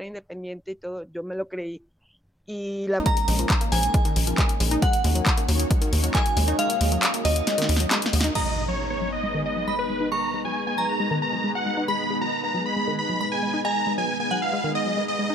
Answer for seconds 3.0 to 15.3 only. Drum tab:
CC |------------------------------------------------|------------------------------------------------|------------------------------------------------|x-----------------------------------------------|
HH |x--x--o--x--x--x--o--x--x--x--o--x--x--x--o--x--|x--x--o--x--x--x--o--x--x--x--o--x--x--x--o--x--|x--x--o--x--x--x--o--x--x--x--o--x--x--x--o--x--|------------------------------------------------|
CP |------------x-----------------------x-----------|------------x-----------------------x-----------|------------x-----------------------x-----------|------------------------------------------------|
SD |------------------------------------------------|------------------------------------------------|------------------------o---o---o---o---o---o---|------------------------------------------------|
BD |o-----------o-----------o-----------o-----------|o-----------o-----------o-----------o-----------|------------------------------------------------|------------------------------------------------|

CC |------------------------------------------------|------------------------------------------------|------------------------------------------------|
HH |------------------------------------------------|------------------------------------------------|------------------------------------------------|
CP |------------------------------------------------|------------------------------------------------|------------------------------------------------|
SD |------------------------------------------------|------------------------------------------------|------------------------------------------------|
BD |------------------------------------------------|------------------------------------------------|------------------------------------------------|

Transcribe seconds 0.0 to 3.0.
independiente y todo, yo me lo creí y la